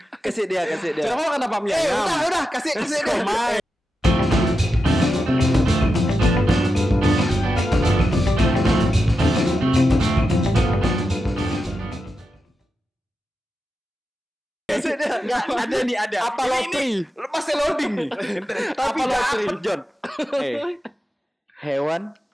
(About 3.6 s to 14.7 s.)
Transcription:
4.04 fingered electric bass D2, tonewheel organ F3 C4 E4, clean electric guitar F3 A3 C4, kick, closed hi-hat, claves, shekere
4.19 clean electric guitar G3, snare
4.31 clean electric guitar F3 A3 C4, kick, snare, closed hi-hat, high conga
4.47 fingered electric bass A1, closed hi-hat, shekere
4.58 closed hi-hat, claves, shekere
4.74 kick
4.85 fingered electric bass F2, clean electric guitar D3 F3 A3 C4, open hi-hat, high conga, low conga, shekere
5.00 clean electric guitar D3, tonewheel organ F3 C4 D4, snare, closed hi-hat, claves, shekere
5.13 muted fingered electric bass stroke, closed hi-hat, high conga, shekere
5.26 fingered electric bass C3, clean electric guitar A3 C4
5.40 clean electric guitar C3, tonewheel organ F3 C4 E4, snare, closed hi-hat, claves, shekere
5.54 clean electric guitar D3, kick, closed hi-hat, high conga, shekere
5.66 fingered electric bass D2, clean electric guitar F3 A3 C4, closed hi-hat, shekere
5.81 tonewheel organ C4 E4, kick, high conga, claves
5.94 tonewheel organ F3 C4 E4, clean electric guitar F3, closed hi-hat, low conga, shekere
6.09 fingered electric bass A1, clean electric guitar G3, shekere
6.19 fingered electric bass G1, clean electric guitar F3 D4, tonewheel organ A3 B3 F4, muted clean electric guitar stroke, kick, closed hi-hat, claves, shekere
6.24 snare
6.37 clean electric guitar B3
6.47 fingered electric bass G2, clean electric guitar F3 B3 D4, kick, closed hi-hat, high conga
6.51 snare
6.64 closed hi-hat, shekere
6.75 tonewheel organ A3 B3 F4, closed hi-hat, claves, shekere
6.91 fingered electric bass G2, kick
7.01 clean electric guitar D3 F3 B3 D4, tonewheel organ A5, open hi-hat, high conga, low conga, shekere
7.18 clean electric guitar D3, snare, closed hi-hat, claves, shekere
7.29 fingered electric bass G1, tonewheel organ G5, closed hi-hat, high conga, shekere
7.43 clean electric guitar B3 D4
7.56 tonewheel organ A3 B3 F4 F5, muted clean electric guitar stroke, closed hi-hat, claves, shekere
7.72 fingered electric bass G1, clean electric guitar D3, kick, snare, closed hi-hat, high conga, shekere
7.82 clean electric guitar F3 B3 D4, tonewheel organ E5, closed hi-hat, shekere
7.99 kick, snare, high conga, claves
8.12 fingered electric bass F1, clean electric guitar F3, tonewheel organ D5, open hi-hat, low conga, shekere
8.27 clean electric guitar G3, kick, closed hi-hat, shekere
8.37 fingered electric bass D2, clean electric guitar F3 A3 C4, tonewheel organ F3 C4 E4, kick, snare, closed hi-hat, claves, shekere
8.55 clean electric guitar G3, snare
8.65 clean electric guitar F3 A3 C4, muted clean electric guitar stroke, kick, snare, closed hi-hat, high conga
8.80 fingered electric bass A1, closed hi-hat, high conga, shekere
8.93 closed hi-hat, claves, shekere
9.08 kick, snare
9.19 fingered electric bass F2, clean electric guitar D3 F3 A3 C4, open hi-hat, high conga, low conga, shekere
9.34 clean electric guitar D3, tonewheel organ F3 C4 E4, snare, closed hi-hat, claves, shekere
9.46 muted fingered electric bass stroke, closed hi-hat, high conga, shekere
9.61 fingered electric bass C3, clean electric guitar A3 C4
9.73 clean electric guitar C3, tonewheel organ F3 C4 E4, closed hi-hat, claves, shekere
9.88 clean electric guitar D3, kick, closed hi-hat, high conga, shekere
10.00 fingered electric bass D2, clean electric guitar F3 A3 C4, closed hi-hat, shekere
10.17 tonewheel organ C4 E4, kick, high conga, claves
10.29 tonewheel organ F3 C4 E4, clean electric guitar F3, closed hi-hat, high conga, low conga, shekere
10.43 fingered electric bass A1, clean electric guitar G3, shekere
10.55 fingered electric bass G1, clean electric guitar F3 B3, tonewheel organ A3 B3 F4, muted clean electric guitar stroke, kick, snare, closed hi-hat, claves, shekere
10.73 clean electric guitar G3
10.81 fingered electric bass G2, clean electric guitar F3 B3 D4, kick, snare, closed hi-hat, high conga
10.98 closed hi-hat, high conga, shekere
11.09 tonewheel organ A3 B3 F4, closed hi-hat, claves, shekere
11.25 fingered electric bass G2, kick, snare
11.37 clean electric guitar D3 F3 B3 D4, tonewheel organ A5, open hi-hat, shekere
11.41 high conga, low conga
11.46 tonewheel organ G5
11.51 clean electric guitar D3, snare, closed hi-hat, claves, shekere
11.64 fingered electric bass G1, tonewheel organ F5, closed hi-hat, high conga, shekere
11.79 clean electric guitar B3 D4, high conga
11.91 clean electric guitar C3, tonewheel organ A3 B3 F4 E5, closed hi-hat, high conga, claves, shekere
12.06 fingered electric bass G1, clean electric guitar D3, kick, snare, closed hi-hat, shekere
12.18 clean electric guitar B3 D4, tonewheel organ D5, muted clean electric guitar stroke, closed hi-hat, low conga, shekere
12.33 kick, snare, low conga, claves
12.45 fingered electric bass F1, clean electric guitar F3, open hi-hat, low conga, shekere
12.55 tonewheel organ D5
12.60 clean electric guitar G3, kick, closed hi-hat, low conga, shekere

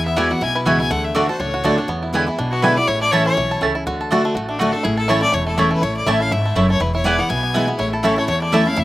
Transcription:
Already playing: upright bass E2, steel-string acoustic guitar E2, five-string banjo E4
0.06 five-string banjo B3, fiddle E5
0.16 steel-string acoustic guitar E3 G#3 B3 F#4, mandolin B3 F#4 E5 G#5, five-string banjo E4, fiddle D5
0.30 steel-string acoustic guitar B3 F#4, five-string banjo E4, fiddle F#5
0.41 upright bass B1, steel-string acoustic guitar B2, five-string banjo E4, fiddle G#5
0.55 five-string banjo E4, fiddle B4
0.65 upright bass C#2, steel-string acoustic guitar E3 G#3 B3 F#4, mandolin B3 F#4 E5 G#5, five-string banjo E4, fiddle E5
0.79 steel-string acoustic guitar B3 F#4, five-string banjo E4, fiddle G#5
0.91 upright bass D2, steel-string acoustic guitar D3, five-string banjo A3, fiddle F#5
1.05 fiddle E5
1.15 steel-string acoustic guitar D3 A3 D4 F#4, mandolin A3 F#4 D5 A5, five-string banjo F#4, fiddle D5
1.28 steel-string acoustic guitar D4 F#4, five-string banjo A4, fiddle C5
1.40 upright bass C#2, steel-string acoustic guitar A2, five-string banjo D4, fiddle C#5
1.54 five-string banjo F#4
1.64 upright bass D2, steel-string acoustic guitar D3 A3 D4 F#4, mandolin A3 F#4 D5 A5, five-string banjo A3
1.78 five-string banjo D4, steel-string acoustic guitar D4 F#4
1.88 steel-string acoustic guitar E2, upright bass E2, five-string banjo B3
2.03 five-string banjo E4
2.13 steel-string acoustic guitar D3 G#3 B3 E4, five-string banjo E3, mandolin B3 E4 D5 G#5
2.27 steel-string acoustic guitar B3 E4, five-string banjo E4
2.38 upright bass B1, steel-string acoustic guitar B2, five-string banjo D4
2.51 five-string banjo B3, fiddle F#4
2.62 steel-string acoustic guitar D3 G#3 B3 E4, mandolin B3 E4 D5 G#5, five-string banjo E4, fiddle B4
2.77 steel-string acoustic guitar B3 E4, five-string banjo E4, fiddle D5
2.88 upright bass A1, steel-string acoustic guitar A2, five-string banjo E4, fiddle C#5
3.01 five-string banjo A3, fiddle D5
3.11 steel-string acoustic guitar E3 A3 C#4 E4, mandolin A3 E4 C#5 A5, five-string banjo A4, fiddle C#5
3.26 five-string banjo C#4, fiddle C#5
3.37 upright bass B1, steel-string acoustic guitar B2, five-string banjo E4
3.51 five-string banjo A4
3.61 upright bass C#2, steel-string acoustic guitar C#3, mandolin A3 E4 C#5 A5, five-string banjo C#4
3.75 five-string banjo E4
3.86 upright bass D2, steel-string acoustic guitar D3, five-string banjo F#4
4.01 five-string banjo A4
4.11 steel-string acoustic guitar D3 A3 D4 F#4, mandolin A3 F#4 D5 A5, five-string banjo F#4
4.25 five-string banjo A3
4.35 upright bass A1, steel-string acoustic guitar A2, five-string banjo F#4
4.49 five-string banjo A3, fiddle D4
4.59 steel-string acoustic guitar D3 A3 D4 F#4, mandolin A3 F#4 D5 A5, five-string banjo F#4, fiddle F#4
4.73 five-string banjo A3, steel-string acoustic guitar D4 F#4, fiddle A4
4.83 upright bass A1, steel-string acoustic guitar A2, five-string banjo E4, fiddle G#4
4.97 five-string banjo A4, fiddle A4
5.08 steel-string acoustic guitar E3 A3 C#4 E4, mandolin A3 E4 C#5 A5, five-string banjo E4, fiddle C#5
5.21 five-string banjo A3, steel-string acoustic guitar C#4 E4, fiddle D5
5.32 upright bass E1, steel-string acoustic guitar E2, five-string banjo E4, fiddle C#5
5.47 five-string banjo A3, fiddle A4
5.57 steel-string acoustic guitar E3 A3 C#4 E4, mandolin A3 E4 C#5 A5, five-string banjo E4, fiddle G#4
5.71 five-string banjo A3, fiddle B4
5.82 upright bass A1, steel-string acoustic guitar A2, five-string banjo E4, fiddle C#5
5.97 fiddle D5
6.06 upright bass A1, steel-string acoustic guitar E3 A3 C#4 E4, mandolin A3 E4 C#5 A5, five-string banjo E4, fiddle E5
6.20 five-string banjo A3, steel-string acoustic guitar C#4 E4, fiddle F5
6.31 upright bass G#1, steel-string acoustic guitar G#2, five-string banjo E4, fiddle E5
6.45 five-string banjo A3
6.55 upright bass F#1, steel-string acoustic guitar F#2, mandolin A3 E4 C#5 A5, five-string banjo E4
6.70 five-string banjo A3, fiddle C#5
6.80 upright bass E1, steel-string acoustic guitar E2, five-string banjo E4, fiddle B4
6.95 five-string banjo E4, fiddle C#5
7.04 steel-string acoustic guitar E3 G#3 B3 E4, mandolin B3 E4 B4 G#5, five-string banjo E4, fiddle D5
7.18 five-string banjo B3, steel-string acoustic guitar B3 E4, fiddle F#5
7.29 upright bass B1, steel-string acoustic guitar B2, five-string banjo E4, fiddle G#5
7.43 five-string banjo B3
7.54 steel-string acoustic guitar E3 G#3 B3 E4, mandolin B3 E4 B4 G#5, five-string banjo E4
7.67 five-string banjo B3, steel-string acoustic guitar B3 E4
7.78 upright bass A1, steel-string acoustic guitar A2, five-string banjo E4, fiddle C#5
7.92 fiddle E4, five-string banjo A4
8.03 steel-string acoustic guitar E3 A3 C#4 E4, mandolin A3 E4 C#5 A5, five-string banjo E4, fiddle A4
8.16 five-string banjo A3, steel-string acoustic guitar C#4 E4, fiddle C#5
8.28 upright bass E2, steel-string acoustic guitar E2, five-string banjo E4, fiddle C#5
8.42 five-string banjo A3, fiddle D5
8.52 steel-string acoustic guitar E3 A3 C#4 E4, mandolin A3 E4 C#5 A5, five-string banjo E4, fiddle E5
8.66 five-string banjo A3, steel-string acoustic guitar C#4 E4, fiddle F5
8.76 upright bass E1, steel-string acoustic guitar E2, five-string banjo E4, fiddle E5

